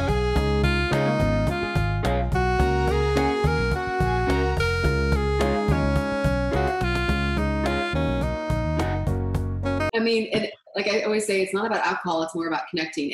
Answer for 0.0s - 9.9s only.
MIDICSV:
0, 0, Header, 1, 10, 480
1, 0, Start_track
1, 0, Tempo, 561798
1, 302, Time_signature, 4, 2, 24, 8
1, 8454, End_track
2, 0, Start_track
2, 0, Title_t, "Violin section"
2, 0, Program_c, 0, 48
2, 0, Note_on_c, 0, 68, 99
2, 0, Note_on_c, 0, 80, 114
2, 165, Note_off_c, 0, 80, 0
2, 167, Note_off_c, 0, 68, 0
2, 2209, Note_on_c, 0, 70, 101
2, 2209, Note_on_c, 0, 82, 109
2, 2663, Note_off_c, 0, 70, 0
2, 2663, Note_off_c, 0, 82, 0
2, 2683, Note_on_c, 0, 68, 99
2, 2685, Note_on_c, 0, 80, 106
2, 2880, Note_off_c, 0, 68, 0
2, 2881, Note_off_c, 0, 80, 0
2, 2938, Note_on_c, 0, 68, 79
2, 2940, Note_on_c, 0, 80, 80
2, 3128, Note_off_c, 0, 68, 0
2, 3130, Note_off_c, 0, 80, 0
2, 3176, Note_on_c, 0, 66, 83
2, 3177, Note_on_c, 0, 78, 89
2, 3367, Note_off_c, 0, 66, 0
2, 3368, Note_off_c, 0, 78, 0
2, 3419, Note_on_c, 0, 68, 94
2, 3419, Note_on_c, 0, 80, 96
2, 3609, Note_off_c, 0, 68, 0
2, 3609, Note_off_c, 0, 80, 0
2, 3653, Note_on_c, 0, 70, 99
2, 3653, Note_on_c, 0, 82, 107
2, 3992, Note_off_c, 0, 70, 0
2, 3992, Note_off_c, 0, 82, 0
2, 8454, End_track
3, 0, Start_track
3, 0, Title_t, "Clean electric guitar"
3, 0, Program_c, 1, 27
3, 783, Note_on_c, 1, 65, 89
3, 787, Note_on_c, 1, 68, 87
3, 792, Note_on_c, 1, 73, 88
3, 798, Note_on_c, 1, 77, 91
3, 897, Note_off_c, 1, 65, 0
3, 899, Note_off_c, 1, 68, 0
3, 901, Note_off_c, 1, 73, 0
3, 904, Note_off_c, 1, 77, 0
3, 1734, Note_on_c, 1, 65, 97
3, 1738, Note_on_c, 1, 68, 94
3, 1744, Note_on_c, 1, 73, 106
3, 1750, Note_on_c, 1, 77, 103
3, 1851, Note_off_c, 1, 65, 0
3, 1853, Note_off_c, 1, 68, 0
3, 1856, Note_off_c, 1, 73, 0
3, 1859, Note_off_c, 1, 77, 0
3, 2694, Note_on_c, 1, 61, 75
3, 2702, Note_on_c, 1, 66, 87
3, 2706, Note_on_c, 1, 70, 75
3, 2710, Note_on_c, 1, 78, 93
3, 2810, Note_off_c, 1, 61, 0
3, 2814, Note_off_c, 1, 66, 0
3, 2816, Note_off_c, 1, 70, 0
3, 2818, Note_off_c, 1, 78, 0
3, 3646, Note_on_c, 1, 61, 94
3, 3651, Note_on_c, 1, 66, 90
3, 3656, Note_on_c, 1, 70, 97
3, 3660, Note_on_c, 1, 78, 97
3, 3766, Note_off_c, 1, 61, 0
3, 3768, Note_off_c, 1, 66, 0
3, 3771, Note_off_c, 1, 70, 0
3, 3772, Note_off_c, 1, 78, 0
3, 4608, Note_on_c, 1, 65, 79
3, 4615, Note_on_c, 1, 68, 79
3, 4621, Note_on_c, 1, 73, 80
3, 4625, Note_on_c, 1, 77, 83
3, 4726, Note_off_c, 1, 65, 0
3, 4730, Note_off_c, 1, 68, 0
3, 4733, Note_off_c, 1, 73, 0
3, 4735, Note_off_c, 1, 77, 0
3, 5566, Note_on_c, 1, 65, 88
3, 5575, Note_on_c, 1, 68, 107
3, 5578, Note_on_c, 1, 73, 97
3, 5585, Note_on_c, 1, 77, 86
3, 5686, Note_off_c, 1, 65, 0
3, 5691, Note_off_c, 1, 68, 0
3, 5692, Note_off_c, 1, 73, 0
3, 5696, Note_off_c, 1, 77, 0
3, 6525, Note_on_c, 1, 65, 70
3, 6534, Note_on_c, 1, 68, 77
3, 6540, Note_on_c, 1, 73, 78
3, 6543, Note_on_c, 1, 77, 83
3, 6647, Note_off_c, 1, 65, 0
3, 6652, Note_off_c, 1, 68, 0
3, 6655, Note_off_c, 1, 73, 0
3, 6656, Note_off_c, 1, 77, 0
3, 7495, Note_on_c, 1, 63, 83
3, 7503, Note_on_c, 1, 66, 81
3, 7508, Note_on_c, 1, 70, 83
3, 7515, Note_on_c, 1, 78, 86
3, 7614, Note_off_c, 1, 63, 0
3, 7618, Note_off_c, 1, 66, 0
3, 7621, Note_off_c, 1, 70, 0
3, 7624, Note_off_c, 1, 78, 0
3, 8454, End_track
4, 0, Start_track
4, 0, Title_t, "Horn section"
4, 0, Program_c, 2, 61
4, 4615, Note_on_c, 2, 73, 93
4, 4617, Note_on_c, 2, 65, 86
4, 4621, Note_on_c, 2, 56, 87
4, 4717, Note_off_c, 2, 73, 0
4, 4718, Note_off_c, 2, 65, 0
4, 4721, Note_off_c, 2, 56, 0
4, 4859, Note_on_c, 2, 56, 90
4, 4860, Note_on_c, 2, 65, 90
4, 4861, Note_on_c, 2, 73, 100
4, 5199, Note_off_c, 2, 56, 0
4, 5200, Note_off_c, 2, 65, 0
4, 5200, Note_off_c, 2, 73, 0
4, 8454, End_track
5, 0, Start_track
5, 0, Title_t, "Tenor saxophone"
5, 0, Program_c, 3, 66
5, 71, Note_on_c, 3, 68, 98
5, 534, Note_off_c, 3, 68, 0
5, 540, Note_on_c, 3, 65, 93
5, 789, Note_on_c, 3, 63, 91
5, 802, Note_off_c, 3, 65, 0
5, 1264, Note_off_c, 3, 63, 0
5, 1285, Note_on_c, 3, 65, 80
5, 1728, Note_off_c, 3, 65, 0
5, 2006, Note_on_c, 3, 66, 99
5, 2487, Note_on_c, 3, 68, 101
5, 2500, Note_off_c, 3, 66, 0
5, 2966, Note_on_c, 3, 70, 109
5, 2978, Note_off_c, 3, 68, 0
5, 3190, Note_off_c, 3, 70, 0
5, 3206, Note_on_c, 3, 66, 96
5, 3876, Note_off_c, 3, 66, 0
5, 3930, Note_on_c, 3, 70, 101
5, 4412, Note_on_c, 3, 68, 89
5, 4424, Note_off_c, 3, 70, 0
5, 4890, Note_on_c, 3, 61, 86
5, 4903, Note_off_c, 3, 68, 0
5, 5594, Note_off_c, 3, 61, 0
5, 5604, Note_on_c, 3, 66, 91
5, 5841, Note_on_c, 3, 65, 106
5, 5853, Note_off_c, 3, 66, 0
5, 6309, Note_on_c, 3, 63, 81
5, 6321, Note_off_c, 3, 65, 0
5, 6552, Note_on_c, 3, 65, 90
5, 6565, Note_off_c, 3, 63, 0
5, 6786, Note_off_c, 3, 65, 0
5, 6791, Note_on_c, 3, 61, 82
5, 7031, Note_on_c, 3, 63, 76
5, 7043, Note_off_c, 3, 61, 0
5, 7749, Note_off_c, 3, 63, 0
5, 8244, Note_on_c, 3, 61, 75
5, 8347, Note_off_c, 3, 61, 0
5, 8369, Note_on_c, 3, 63, 85
5, 8454, Note_off_c, 3, 63, 0
5, 8454, End_track
6, 0, Start_track
6, 0, Title_t, "Hollow-body jazz guitar"
6, 0, Program_c, 4, 26
6, 905, Note_on_c, 4, 61, 81
6, 913, Note_on_c, 4, 58, 67
6, 1017, Note_off_c, 4, 61, 0
6, 1021, Note_off_c, 4, 58, 0
6, 1026, Note_on_c, 4, 63, 83
6, 1032, Note_on_c, 4, 59, 75
6, 1250, Note_off_c, 4, 63, 0
6, 1254, Note_off_c, 4, 59, 0
6, 1276, Note_on_c, 4, 61, 60
6, 1277, Note_on_c, 4, 65, 85
6, 1381, Note_off_c, 4, 65, 0
6, 1382, Note_off_c, 4, 61, 0
6, 1391, Note_on_c, 4, 68, 72
6, 1397, Note_on_c, 4, 65, 56
6, 2069, Note_off_c, 4, 68, 0
6, 2072, Note_off_c, 4, 65, 0
6, 8454, End_track
7, 0, Start_track
7, 0, Title_t, "Upright piano"
7, 0, Program_c, 5, 0
7, 301, Note_on_c, 5, 56, 81
7, 302, Note_on_c, 5, 61, 70
7, 305, Note_on_c, 5, 63, 83
7, 631, Note_off_c, 5, 56, 0
7, 631, Note_off_c, 5, 61, 0
7, 633, Note_off_c, 5, 63, 0
7, 771, Note_on_c, 5, 61, 69
7, 773, Note_on_c, 5, 56, 70
7, 779, Note_on_c, 5, 65, 77
7, 1434, Note_off_c, 5, 61, 0
7, 1435, Note_off_c, 5, 56, 0
7, 1438, Note_off_c, 5, 65, 0
7, 2209, Note_on_c, 5, 58, 80
7, 2211, Note_on_c, 5, 61, 66
7, 2212, Note_on_c, 5, 66, 87
7, 2542, Note_off_c, 5, 58, 0
7, 2543, Note_off_c, 5, 61, 0
7, 2544, Note_off_c, 5, 66, 0
7, 2697, Note_on_c, 5, 58, 67
7, 2699, Note_on_c, 5, 61, 71
7, 2702, Note_on_c, 5, 66, 85
7, 3355, Note_off_c, 5, 58, 0
7, 3357, Note_off_c, 5, 61, 0
7, 3358, Note_off_c, 5, 66, 0
7, 4126, Note_on_c, 5, 56, 73
7, 4134, Note_on_c, 5, 65, 80
7, 4136, Note_on_c, 5, 61, 65
7, 4460, Note_off_c, 5, 56, 0
7, 4464, Note_off_c, 5, 65, 0
7, 4465, Note_off_c, 5, 61, 0
7, 4615, Note_on_c, 5, 56, 81
7, 4618, Note_on_c, 5, 61, 61
7, 4620, Note_on_c, 5, 63, 84
7, 5276, Note_off_c, 5, 56, 0
7, 5277, Note_off_c, 5, 61, 0
7, 5278, Note_off_c, 5, 63, 0
7, 6048, Note_on_c, 5, 56, 65
7, 6050, Note_on_c, 5, 61, 66
7, 6053, Note_on_c, 5, 65, 70
7, 6218, Note_off_c, 5, 56, 0
7, 6219, Note_off_c, 5, 61, 0
7, 6220, Note_off_c, 5, 65, 0
7, 6291, Note_on_c, 5, 56, 76
7, 6295, Note_on_c, 5, 63, 76
7, 6296, Note_on_c, 5, 61, 63
7, 6625, Note_off_c, 5, 56, 0
7, 6628, Note_off_c, 5, 61, 0
7, 6628, Note_off_c, 5, 63, 0
7, 6780, Note_on_c, 5, 63, 59
7, 6781, Note_on_c, 5, 58, 71
7, 6785, Note_on_c, 5, 66, 75
7, 7551, Note_off_c, 5, 58, 0
7, 7551, Note_off_c, 5, 63, 0
7, 7554, Note_off_c, 5, 66, 0
7, 7746, Note_on_c, 5, 58, 78
7, 7748, Note_on_c, 5, 61, 76
7, 7752, Note_on_c, 5, 66, 87
7, 8131, Note_off_c, 5, 58, 0
7, 8131, Note_off_c, 5, 61, 0
7, 8134, Note_off_c, 5, 66, 0
7, 8222, Note_on_c, 5, 58, 72
7, 8225, Note_on_c, 5, 61, 69
7, 8231, Note_on_c, 5, 66, 74
7, 8454, Note_off_c, 5, 58, 0
7, 8454, Note_off_c, 5, 61, 0
7, 8454, Note_off_c, 5, 66, 0
7, 8454, End_track
8, 0, Start_track
8, 0, Title_t, "Fingered electric bass"
8, 0, Program_c, 6, 33
8, 74, Note_on_c, 6, 35, 84
8, 274, Note_off_c, 6, 35, 0
8, 309, Note_on_c, 6, 37, 113
8, 714, Note_off_c, 6, 37, 0
8, 781, Note_on_c, 6, 49, 86
8, 985, Note_off_c, 6, 49, 0
8, 1030, Note_on_c, 6, 32, 84
8, 1230, Note_off_c, 6, 32, 0
8, 1505, Note_on_c, 6, 32, 84
8, 1706, Note_off_c, 6, 32, 0
8, 1745, Note_on_c, 6, 35, 102
8, 1946, Note_off_c, 6, 35, 0
8, 1984, Note_on_c, 6, 35, 92
8, 2186, Note_off_c, 6, 35, 0
8, 2220, Note_on_c, 6, 37, 115
8, 2787, Note_off_c, 6, 37, 0
8, 2940, Note_on_c, 6, 39, 88
8, 3041, Note_off_c, 6, 39, 0
8, 3064, Note_on_c, 6, 35, 88
8, 3163, Note_off_c, 6, 35, 0
8, 3422, Note_on_c, 6, 34, 86
8, 3623, Note_off_c, 6, 34, 0
8, 3663, Note_on_c, 6, 37, 90
8, 3864, Note_off_c, 6, 37, 0
8, 3906, Note_on_c, 6, 29, 75
8, 4106, Note_off_c, 6, 29, 0
8, 4142, Note_on_c, 6, 37, 110
8, 4709, Note_off_c, 6, 37, 0
8, 4857, Note_on_c, 6, 39, 77
8, 4959, Note_off_c, 6, 39, 0
8, 4980, Note_on_c, 6, 37, 87
8, 5080, Note_off_c, 6, 37, 0
8, 5338, Note_on_c, 6, 35, 80
8, 5542, Note_off_c, 6, 35, 0
8, 5587, Note_on_c, 6, 37, 89
8, 5685, Note_off_c, 6, 37, 0
8, 5822, Note_on_c, 6, 35, 75
8, 6025, Note_off_c, 6, 35, 0
8, 6059, Note_on_c, 6, 37, 84
8, 6630, Note_off_c, 6, 37, 0
8, 6777, Note_on_c, 6, 39, 83
8, 6880, Note_off_c, 6, 39, 0
8, 6902, Note_on_c, 6, 35, 81
8, 7107, Note_off_c, 6, 35, 0
8, 7261, Note_on_c, 6, 34, 76
8, 7364, Note_off_c, 6, 34, 0
8, 7390, Note_on_c, 6, 39, 83
8, 7509, Note_on_c, 6, 30, 84
8, 7522, Note_off_c, 6, 39, 0
8, 7712, Note_off_c, 6, 30, 0
8, 7747, Note_on_c, 6, 30, 90
8, 8454, Note_off_c, 6, 30, 0
8, 8454, End_track
9, 0, Start_track
9, 0, Title_t, "Cajon"
9, 72, Note_on_c, 9, 36, 85
9, 157, Note_off_c, 9, 36, 0
9, 306, Note_on_c, 9, 36, 116
9, 392, Note_off_c, 9, 36, 0
9, 433, Note_on_c, 9, 38, 31
9, 519, Note_off_c, 9, 38, 0
9, 543, Note_on_c, 9, 36, 85
9, 628, Note_off_c, 9, 36, 0
9, 794, Note_on_c, 9, 38, 117
9, 879, Note_off_c, 9, 38, 0
9, 1022, Note_on_c, 9, 36, 86
9, 1108, Note_off_c, 9, 36, 0
9, 1255, Note_on_c, 9, 36, 98
9, 1341, Note_off_c, 9, 36, 0
9, 1499, Note_on_c, 9, 36, 98
9, 1584, Note_off_c, 9, 36, 0
9, 1630, Note_on_c, 9, 38, 33
9, 1715, Note_off_c, 9, 38, 0
9, 1749, Note_on_c, 9, 38, 104
9, 1835, Note_off_c, 9, 38, 0
9, 1981, Note_on_c, 9, 36, 83
9, 2066, Note_off_c, 9, 36, 0
9, 2218, Note_on_c, 9, 36, 114
9, 2303, Note_off_c, 9, 36, 0
9, 2457, Note_on_c, 9, 36, 96
9, 2542, Note_off_c, 9, 36, 0
9, 2707, Note_on_c, 9, 38, 108
9, 2793, Note_off_c, 9, 38, 0
9, 2939, Note_on_c, 9, 36, 90
9, 3024, Note_off_c, 9, 36, 0
9, 3174, Note_on_c, 9, 36, 81
9, 3260, Note_off_c, 9, 36, 0
9, 3421, Note_on_c, 9, 36, 95
9, 3506, Note_off_c, 9, 36, 0
9, 3552, Note_on_c, 9, 38, 35
9, 3638, Note_off_c, 9, 38, 0
9, 3672, Note_on_c, 9, 38, 98
9, 3757, Note_off_c, 9, 38, 0
9, 3903, Note_on_c, 9, 36, 88
9, 3989, Note_off_c, 9, 36, 0
9, 4139, Note_on_c, 9, 36, 107
9, 4224, Note_off_c, 9, 36, 0
9, 4375, Note_on_c, 9, 36, 95
9, 4460, Note_off_c, 9, 36, 0
9, 4498, Note_on_c, 9, 38, 35
9, 4583, Note_off_c, 9, 38, 0
9, 4620, Note_on_c, 9, 38, 126
9, 4706, Note_off_c, 9, 38, 0
9, 4855, Note_on_c, 9, 36, 90
9, 4941, Note_off_c, 9, 36, 0
9, 5090, Note_on_c, 9, 36, 96
9, 5175, Note_off_c, 9, 36, 0
9, 5335, Note_on_c, 9, 36, 99
9, 5420, Note_off_c, 9, 36, 0
9, 5463, Note_on_c, 9, 38, 34
9, 5548, Note_off_c, 9, 38, 0
9, 5573, Note_on_c, 9, 38, 46
9, 5582, Note_off_c, 9, 38, 0
9, 5582, Note_on_c, 9, 38, 61
9, 5667, Note_off_c, 9, 38, 0
9, 5702, Note_on_c, 9, 38, 60
9, 5787, Note_off_c, 9, 38, 0
9, 5817, Note_on_c, 9, 38, 83
9, 5903, Note_off_c, 9, 38, 0
9, 5941, Note_on_c, 9, 38, 98
9, 6026, Note_off_c, 9, 38, 0
9, 6057, Note_on_c, 9, 36, 105
9, 6142, Note_off_c, 9, 36, 0
9, 6297, Note_on_c, 9, 36, 85
9, 6382, Note_off_c, 9, 36, 0
9, 6430, Note_on_c, 9, 38, 33
9, 6516, Note_off_c, 9, 38, 0
9, 6543, Note_on_c, 9, 38, 109
9, 6629, Note_off_c, 9, 38, 0
9, 6784, Note_on_c, 9, 38, 36
9, 6869, Note_off_c, 9, 38, 0
9, 7017, Note_on_c, 9, 36, 79
9, 7102, Note_off_c, 9, 36, 0
9, 7262, Note_on_c, 9, 36, 91
9, 7347, Note_off_c, 9, 36, 0
9, 7383, Note_on_c, 9, 38, 27
9, 7468, Note_off_c, 9, 38, 0
9, 7514, Note_on_c, 9, 38, 100
9, 7600, Note_off_c, 9, 38, 0
9, 7747, Note_on_c, 9, 36, 85
9, 7833, Note_off_c, 9, 36, 0
9, 7985, Note_on_c, 9, 36, 99
9, 8070, Note_off_c, 9, 36, 0
9, 8232, Note_on_c, 9, 38, 38
9, 8318, Note_off_c, 9, 38, 0
9, 8357, Note_on_c, 9, 38, 35
9, 8442, Note_off_c, 9, 38, 0
9, 8454, End_track
10, 0, Start_track
10, 0, Title_t, "Muted fingered electric bass strokes"
10, 1388, Note_on_c, 9, 29, 44
10, 1473, Note_off_c, 9, 29, 0
10, 3306, Note_on_c, 9, 29, 50
10, 3392, Note_off_c, 9, 29, 0
10, 5226, Note_on_c, 9, 29, 47
10, 5312, Note_off_c, 9, 29, 0
10, 8454, End_track
0, 0, End_of_file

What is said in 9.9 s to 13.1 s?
I mean, and like I always say, it's not about alcohol; it's more about connecting.